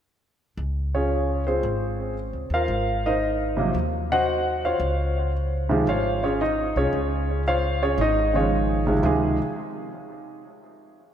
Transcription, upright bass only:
0.57 C#2
1.63 G#1
2.33 C#2
2.50 D#2
2.68 G#1
3.75 D#2
4.80 C#2
5.87 G#1
6.76 C2
6.93 C#2
7.98 G#1
9.03 C#2

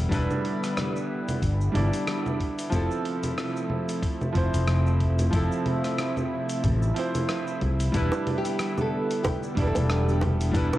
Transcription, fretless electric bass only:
0.11 E1
1.42 G1
1.74 G1
2.72 F1
4.35 F1
4.54 F1
5.33 F1
6.64 A1
7.62 C2
7.94 E1
9.57 E1
9.76 E1
10.54 E1

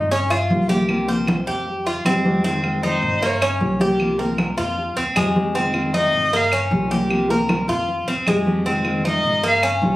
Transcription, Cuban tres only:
Already playing: D#4
0.11 C#4
0.30 F4
0.69 G4
1.08 C5
1.47 G4
1.87 F4
2.06 C4
2.44 C4
2.83 D#4
3.23 A#3
3.42 C#4
3.81 G4
4.19 A#4
4.58 F4
4.97 C4
5.16 G#3
5.55 C4
5.94 D#4
6.33 A#3
6.53 C#4
6.91 G4
7.30 A#4
7.69 F4
8.08 C4
8.28 G#3
8.66 C4
9.05 D#4
9.43 A#3
9.63 C#4

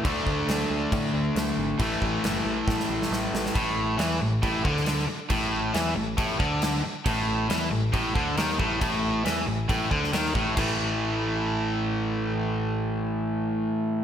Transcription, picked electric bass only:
0.05 D2
0.26 D2
0.48 D2
0.70 D2
0.92 A2
1.14 D2
1.35 D2
1.57 G#1
1.79 A1
2.02 A1
2.24 F#1
2.45 A1
2.68 A2
2.89 A1
3.11 A1
3.34 A1
3.55 A1
3.99 E2
4.21 A1
4.43 A1
4.65 D2
5.09 muted picked electric bass stroke
5.30 A1
5.74 E2
5.96 A1
6.18 A1
6.40 D2
6.84 muted picked electric bass stroke
7.06 A1
7.50 E2
7.72 A1
7.94 A1
8.15 D2
8.38 D#2
8.60 A1
8.82 A1
9.25 E2
9.47 A1
9.69 A1
9.91 D2
10.13 D#2
10.35 A1
10.57 A1

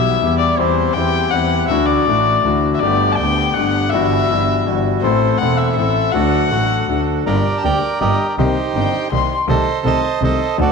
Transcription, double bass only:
Already playing: B1
0.23 E2
0.60 E2
0.96 E2
1.34 E2
1.71 D2
2.07 A1
2.44 D2
2.82 G1
3.19 D2
3.57 G1
3.94 G1
4.30 G1
4.68 G1
5.04 A1
5.41 E1
5.78 A1
6.15 D2
6.52 A1
6.89 D2
7.26 G1
7.64 D2
8.02 G1
8.38 C2
8.75 G1
9.12 C2
9.48 C2
9.84 C2
10.22 C2
10.59 D2

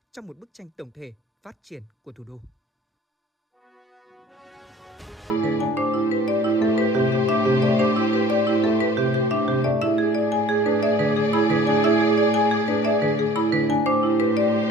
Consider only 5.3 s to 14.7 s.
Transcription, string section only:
Already playing: G#4 D5
5.77 G4 C5
9.82 G#4 D5
13.86 G4 C5

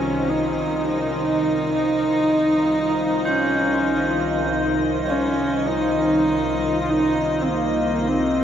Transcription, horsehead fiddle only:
Already playing: C#4
0.29 D#4
0.87 D#4
3.27 C#4
5.06 C#4
5.67 D#4
6.82 F4
6.90 D#4
7.41 C4
7.48 A#3
8.08 C4

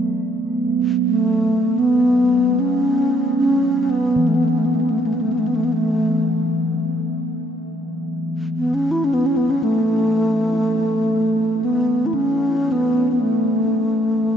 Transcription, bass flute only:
1.06 A3
1.79 B3
2.60 C#4
3.38 C#4
3.83 C#4
3.90 B3
4.28 A3
4.35 B3
4.44 A3
4.49 B3
4.58 A3
4.66 B3
4.75 A3
4.81 B3
4.90 A3
4.99 B3
5.07 A3
5.14 B3
5.21 A3
5.32 B3
5.39 A3
5.47 B3
5.55 A3
5.65 B3
5.73 A3
8.57 B3
8.74 C#4
8.91 E4
9.04 C#4
9.14 B3
9.26 C#4
9.37 B3
9.50 C#4
9.63 A3
11.65 B3
12.06 E4
12.14 C#4
12.72 B3
13.11 B3
13.20 A3

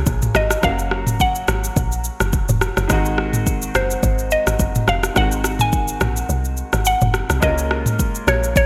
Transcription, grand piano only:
Already playing: F3 A#3 C#4 G#4
0.61 F#3 A#3 C#4
0.66 F#4
2.87 D#3 G#3 C4
2.92 F#4
5.14 D#3 G#3 C4
5.19 F#4
7.40 G#3 A#3 C#4 F4
7.45 A#4

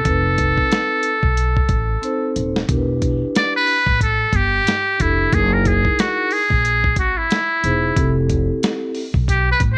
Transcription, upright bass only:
0.05 F1
1.23 B1
1.69 A1
2.36 D#1
2.69 E1
3.87 A1
4.33 G1
5.00 F1
5.33 F#1
6.50 A#1
6.96 G#1
7.64 E1
7.97 F1
9.14 B1
9.60 A1

